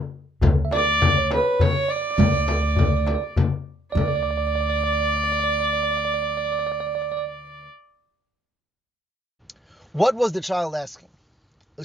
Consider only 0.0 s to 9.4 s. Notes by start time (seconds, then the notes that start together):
0.41 D2, tombak dum, frame drum
0.65 E5
0.71 D5, tombak tek, frame drum
1.02 frame drum, tombak dum
1.18 C#5
1.31 B4, tombak tek, frame drum
1.60 C#5, tombak dum, frame drum
1.88 D5
1.96 D5
2.01 D5
2.11 D5
2.17 D2 D5, tombak dum, frame drum
2.26 D5
2.33 D5
2.41 D5
2.48 tombak tek, frame drum
2.56 D5
2.63 D5
2.68 D5
2.75 D5, tombak dum, frame drum
2.84 D5
2.89 D5
2.97 D5
3.05 D5, tombak tek, frame drum
3.15 D5
3.36 tombak dum, frame drum
3.92 D2 D5, tombak dum
3.97 D5, frame drum
4.08 D5
4.16 D5
4.23 D5
4.31 D5
4.38 D5
4.47 D5
4.56 D5
4.61 D5
4.70 D5
4.76 D5
4.84 D5
4.92 D5
5.01 D5
5.06 D5
5.24 D5
5.32 D5
5.40 D5
5.60 D5
5.67 D5
5.73 D5
5.83 D5
5.91 D5
5.97 D5
6.05 D5
6.14 D5
6.22 D5
6.30 D5
6.37 D5
6.45 D5
6.52 D5
6.59 D5
6.67 D5
6.72 D5
6.80 D5
6.87 D5
6.95 D5
7.02 D5
7.12 D5
7.17 D5